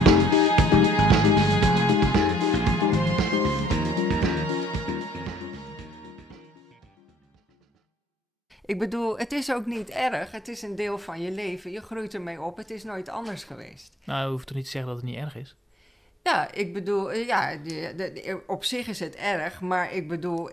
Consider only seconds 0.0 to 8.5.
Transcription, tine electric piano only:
0.06 0.20 D#4 medium
0.06 0.20 G4 medium
0.21 0.33 F3 medium
0.32 0.46 D#4 medium
0.32 0.46 G4 medium
0.72 0.84 G#3 medium
0.72 0.84 D#4 medium
0.72 0.84 G4 loud
0.98 1.10 F3 medium
1.24 1.36 G#3 medium
1.24 1.36 D#4 medium
1.24 1.36 G4 medium
1.51 1.62 F3 soft
1.64 1.77 F3 medium
1.78 1.82 D#4 soft
1.78 1.82 G4 soft
1.89 2.02 G#3 medium
1.89 2.02 D#4 medium
1.89 2.02 G4 medium
2.15 2.28 D#4 medium
2.15 2.29 G4 medium
2.30 2.41 F3 medium
2.42 2.55 D#4 medium
2.42 2.55 G4 medium
2.81 2.93 G#3 medium
2.81 2.93 D#4 medium
2.81 2.93 G4 medium
3.07 3.19 F3 medium
3.33 3.45 G#3 medium
3.33 3.45 D#4 medium
3.33 3.45 G4 medium
3.59 3.71 F3 medium
3.72 3.85 D#3 medium
3.85 3.90 C#4 soft
3.85 3.89 F4 soft
3.97 4.10 G3 medium
3.97 4.11 C#4 medium
3.97 4.11 F4 medium
4.23 4.37 C#4 medium
4.23 4.37 F4 medium
4.36 4.48 D#3 medium
4.49 4.63 C#4 medium
4.49 4.63 F4 medium
4.88 5.00 G3 medium
4.88 5.00 C#4 medium
4.88 5.01 F4 loud
5.16 5.27 D#3 medium
5.40 5.53 G3 medium
5.40 5.53 C#4 medium
5.40 5.53 F4 loud
5.67 5.77 D#3 medium
5.78 5.92 D#3 medium
5.93 5.98 C#4 soft
5.93 5.98 F4 soft
6.04 6.18 G3 medium
6.04 6.18 C#4 medium
6.04 6.19 F4 medium
6.30 6.44 C#4 medium
6.30 6.44 F4 medium
6.44 6.56 D#3 medium
6.56 6.70 C#4 medium
6.56 6.70 F4 medium
6.97 7.09 G3 medium
6.97 7.09 C#4 medium
6.97 7.09 F4 medium
7.22 7.35 D#3 medium
7.48 7.61 G3 medium
7.48 7.61 C#4 medium
7.48 7.61 F4 medium
7.75 7.87 D#3 soft

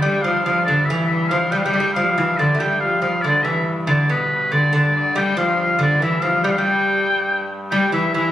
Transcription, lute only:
0.02 0.24 G3 medium
0.24 0.45 F3 medium
0.46 0.67 F3 medium
0.68 0.89 D3 medium
0.90 1.33 E3 medium
1.31 1.51 F3 medium
1.52 1.64 G3 medium
1.66 1.72 G3 medium
1.73 1.79 G3 medium
1.80 1.95 G3 medium
1.96 2.18 F3 medium
2.18 2.39 E3 medium
2.39 2.54 D3 medium
2.55 2.60 A3 medium
2.60 3.01 G3 medium
3.02 3.22 F3 medium
3.24 3.44 D3 medium
3.45 3.65 E3 medium
3.87 4.09 D3 medium
4.09 4.53 B2 medium
4.52 4.72 D3 medium
4.73 5.17 D3 medium
5.16 5.36 G3 medium
5.37 5.81 F3 medium
5.79 6.01 D3 medium
6.02 6.24 E3 medium
6.22 6.44 F3 medium
6.44 6.57 G3 medium
6.58 7.47 G3 medium
7.72 7.94 G3 medium
7.92 8.13 E3 medium
8.14 8.32 E3 medium

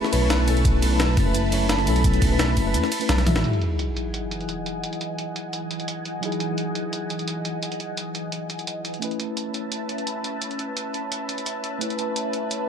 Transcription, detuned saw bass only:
0.13 0.64 B1 medium
0.65 0.81 B1 loud
0.82 1.16 B1 loud
1.17 1.33 F#1 medium
1.35 1.88 F#1 medium
1.87 2.21 B1 loud
2.22 2.56 B1 loud
2.57 2.76 F#1 medium
2.74 2.82 E2 loud
3.09 3.34 B1 loud
3.36 3.43 A1 loud

